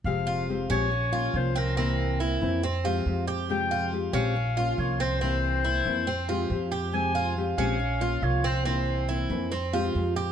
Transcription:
<<
  \new Staff \with { instrumentName = "Clarinet" } { \time 4/4 \key f \minor \tempo 4 = 139 f''4 r8 des''4. c''8 bes'8~ | bes'4. r2 r8 | g''4 r8 f''4. des''8 c''8~ | c''2.~ c''8 r8 |
aes''4 r8 f''4. des''8 c''8~ | c''4. r2 r8 | }
  \new Staff \with { instrumentName = "Cuban tres" } { \time 4/4 \key f \minor r8 f'4 des'4 f'4 c'8 | c'4 e'4 c'8 f'4 g'8~ | g'8 f'4 des'4 f'4 c'8 | c'4 e'4 c'8 f'4 g'8~ |
g'8 f'4 des'4 f'4 c'8 | c'4 e'4 c'8 f'4 g'8 | }
  \new Staff \with { instrumentName = "Nylon-string guitar" } { \time 4/4 \key f \minor <c f aes c' g'>4 <f aes c' g'>8 <f aes c' g'>8 r8 <bes des' f'>8 <f bes des' f'>4 | <c e bes c' e'>4 <e bes c' e'>8 <e bes c' e'>8 r8 <f aes c' g'>8 <f aes c' g'>4 | <c f aes c' g'>4 <f aes c' g'>8 <f aes c' g'>8 r8 <bes des' f'>8 <f bes des' f'>4 | <c e bes c' e'>4 <e bes c' e'>8 <e bes c' e'>8 r8 <f aes c' g'>8 <f aes c' g'>4 |
<c f aes c'>4 <f aes c' g'>8 <f aes c' g'>8 r8 <bes des' f'>8 <f bes des' f'>4 | <c e bes c' e'>4 <e bes c' e'>8 <e bes c' e'>8 r8 <f aes c' g'>8 <f aes c' g'>4 | }
  \new Staff \with { instrumentName = "Upright bass" } { \clef bass \time 4/4 \key f \minor f,,4. bes,,4. c,4~ | c,4. f,4. f,4~ | f,4. bes,,4. c,4~ | c,4. f,4. f,4~ |
f,4. bes,,4. c,4~ | c,4. f,4. f,4 | }
>>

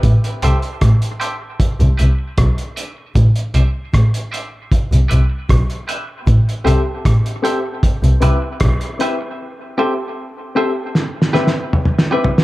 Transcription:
<<
  \new Staff \with { instrumentName = "Clean electric guitar" } { \time 4/4 \key a \minor \tempo 4 = 77 r8 <g' c'' e''>8 r8 <g' c'' e''>8 r8 <g' b' e''>8 r8 <g' b' e''>8 | r8 <g' c'' e''>8 r8 <g' c'' e''>8 r8 <g' b' e''>8 r8 <g' b' e''>8 | r8 <g' c'' e''>8 r8 <g' c'' e''>8 r8 <g' b' e''>8 r8 <g' b' e''>8 | r8 <g' c'' e''>8 r8 <g' c'' e''>8 r8 <g' b' e''>8 r8 <g' b' e''>8 | }
  \new Staff \with { instrumentName = "Upright piano" } { \time 4/4 \key a \minor r8 <c' g' a'>16 r8. <c' g' a'>16 r8 <e' b'>16 <c' e' b'>16 r8. <c' e' b'>16 r16 | r8 <c' g' a'>16 r8. <c' g' a'>16 r8. <c' e' b'>16 r8. <c' e' b'>16 r16 | r8 <c' g' a'>16 r8. <c' g' a'>16 r8 <e' b'>16 <c' e' b'>16 r8. <c' e' b'>16 r16 | r8 <c' g' a'>16 r8. <c' g' a'>16 r8. <c' e' b'>16 r8. <c' e' b'>16 r16 | }
  \new Staff \with { instrumentName = "Double bass" } { \clef bass \time 4/4 \key a \minor a,,8 c,8 a,,8 r8. c,16 c,8 b,,8. r16 | a,,8 c,8 a,,8 r8. c,16 c,8 b,,8. r16 | a,,8 c,8 a,,8 r8. c,16 c,8 b,,8. r16 | r1 | }
  \new DrumStaff \with { instrumentName = "Drums" } \drummode { \time 4/4 <hh bd>16 hh16 hh16 hh16 <hh bd ss>16 hh16 hh8 <hh bd>16 hh16 hh8 <hh bd ss>16 hh16 hh8 | <hh bd>16 hh16 hh8 <hh bd ss>16 hh16 hh8 <hh bd>16 hh16 hh8 <hh bd ss>16 hh16 hh8 | <hh bd>16 hh16 hh8 <hh bd ss>16 hh16 hh8 <hh bd>16 hh16 hh8 <hh bd ss>16 hh16 hh8 | r4 r4 \tuplet 3/2 { sn16 r16 sn16 sn16 sn16 r16 toml16 toml16 sn16 r16 tomfh16 sn16 } | }
>>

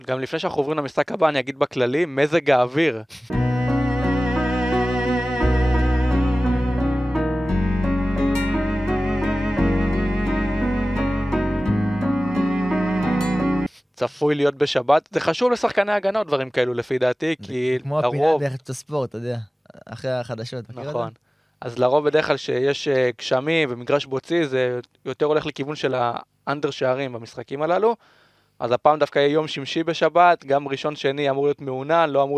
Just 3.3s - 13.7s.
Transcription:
<<
  \new Staff \with { instrumentName = "Nylon-string guitar" } { \time 6/8 \key b \major \tempo 4. = 58 << { r8 dis'8 fis'4 dis'8 fis'8 | r8 dis'8 fis'2 | r8 fis'8 gis'16 ais'8. cis'8 ais'8 | r8 fis'8 ais'4 ais'8 ais'8 |
r8 b8 fis'4 gis'16 b'16 fis'8 | } \\ { <b, fis>4 fis4 b,4 | b,4 fis8 cis8 dis8 e8 | fis4 cis'4 cis4 | fis4 cis'4 cis4 |
gis,4 gis4 dis4 | } >> }
  \new Staff \with { instrumentName = "Upright piano" } { \time 6/8 \key b \major dis'8 cis'8 cis'8 dis'8 fis'8 b8 | dis'8 dis'8 cis'8 b8 cis'8 dis'8~ | dis'8 cis'8 cis'8 dis'8 fis'8 dis'8 | cis'4 dis'8 b8 cis'8 dis'8~ |
dis'8 cis'8 cis'8 dis'8 b8 cis'8 | }
  \new Staff \with { instrumentName = "Upright piano" } { \time 6/8 \key b \major <fis ais>4 r2 | <fis ais>4. r4 ais8~ | ais4 r2 | <e ais>4. r4 <fis b>8~ |
<fis b>4 r2 | }
  \new Staff \with { instrumentName = "Cello" } { \clef bass \time 6/8 \key b \major b2.~ | b2~ b8 r8 | gis2.~ | gis2. |
fis2. | }
  \new Staff \with { instrumentName = "Upright bass" } { \clef bass \time 6/8 \key b \major b,,2. | b,,2. | fis,,2. | fis,,2. |
gis,,2. | }
>>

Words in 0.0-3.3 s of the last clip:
גם לפני שאנחנו עוברים למשחק הבא, אני אגיד בכללי, מזג האוויר